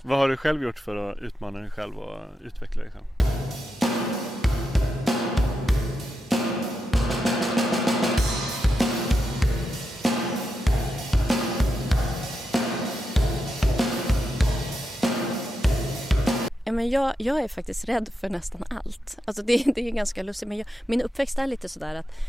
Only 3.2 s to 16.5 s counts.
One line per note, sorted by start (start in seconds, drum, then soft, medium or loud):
3.20 kick loud
3.20 open hi-hat medium
3.51 open hi-hat medium
3.81 snare loud
3.81 open hi-hat medium
4.13 open hi-hat medium
4.44 kick loud
4.44 open hi-hat medium
4.75 kick loud
4.75 open hi-hat medium
5.06 snare loud
5.06 open hi-hat medium
5.37 kick medium
5.37 open hi-hat soft
5.68 kick loud
5.68 open hi-hat medium
6.00 open hi-hat medium
6.31 snare loud
6.31 open hi-hat medium
6.62 open hi-hat medium
6.93 kick loud
6.93 snare medium
7.10 snare medium
7.25 snare medium
7.41 snare medium
7.57 snare medium
7.72 snare medium
7.87 snare medium
8.03 snare medium
8.17 kick loud
8.17 crash loud
8.49 open hi-hat medium
8.64 kick medium
8.79 snare loud
8.79 open hi-hat medium
9.10 kick loud
9.10 open hi-hat medium
9.42 kick loud
9.42 open hi-hat medium
9.73 open hi-hat medium
10.04 snare loud
10.04 open hi-hat medium
10.36 open hi-hat medium
10.67 kick loud
10.67 open hi-hat medium
10.98 open hi-hat medium
11.13 kick medium
11.29 snare loud
11.29 open hi-hat medium
11.60 kick medium
11.60 open hi-hat medium
11.91 kick loud
11.91 open hi-hat medium
12.23 open hi-hat medium
12.53 snare loud
12.53 open hi-hat medium
12.85 open hi-hat medium
13.16 kick loud
13.16 open hi-hat medium
13.47 open hi-hat medium
13.63 kick medium
13.78 snare loud
13.78 open hi-hat loud
14.10 kick medium
14.10 open hi-hat medium
14.41 kick loud
14.41 open hi-hat medium
14.72 open hi-hat medium
15.02 snare loud
15.02 open hi-hat medium
15.33 open hi-hat medium
15.64 kick loud
15.64 open hi-hat medium
15.95 open hi-hat medium
16.11 kick loud
16.26 snare loud
16.26 open hi-hat medium